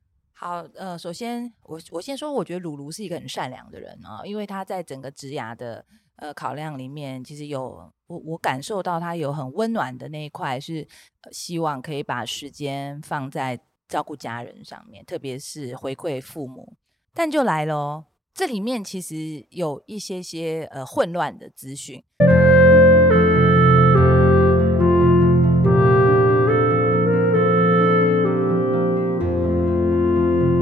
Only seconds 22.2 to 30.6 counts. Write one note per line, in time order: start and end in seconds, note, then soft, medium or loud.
22.20 22.34 C3 soft
22.20 23.13 F3 soft
22.20 22.50 A3 soft
22.20 22.71 D4 soft
22.27 23.96 F2 medium
22.27 23.12 C5 medium
22.51 22.91 A3 soft
22.72 23.99 D4 soft
22.92 23.74 A3 soft
23.10 23.55 F3 soft
23.10 23.97 A4 medium
23.35 23.99 C3 soft
23.56 24.79 F3 soft
23.76 24.16 A3 soft
23.95 25.68 F2 medium
23.95 24.61 G4 medium
24.17 24.58 A3 soft
24.38 25.84 C4 soft
24.59 25.42 A3 soft
24.78 25.20 F3 soft
24.78 25.35 F4 medium
25.01 25.68 C3 soft
25.21 26.69 F3 soft
25.43 25.68 A3 soft
25.64 29.24 A#2 medium
25.64 26.50 G4 medium
25.86 26.27 C4 soft
26.07 27.78 D4 soft
26.28 27.12 C4 soft
26.48 26.91 A#3 soft
26.48 27.08 A4 medium
26.70 27.33 F3 soft
26.92 28.25 A#3 soft
27.06 27.35 A#4 medium
27.13 27.55 C4 soft
27.34 28.48 F3 soft
27.34 28.26 A4 medium
27.57 28.01 C4 soft
27.79 29.24 D4 soft
28.02 28.95 C4 soft
28.25 28.72 A#3 soft
28.25 29.19 G4 medium
28.50 30.14 F3 soft
28.73 29.24 A#3 soft
28.96 29.66 C4 soft
29.19 30.61 F2 soft
29.19 30.61 F4 medium
29.44 29.90 A3 soft
29.67 30.61 C4 soft
29.91 30.61 A3 soft
30.16 30.61 F3 soft
30.40 30.61 C3 soft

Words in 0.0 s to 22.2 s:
好，呃，首先我我先说，我觉得鲁鲁是一个很善良的人啊，因为他在整个职涯的呃考量里面，其实有我我感受到他有很温暖的那一块，是、希望可以把时间放在照顾家人上面，特别是回馈父母。但就来了，这里面其实有一些些呃混乱的资讯。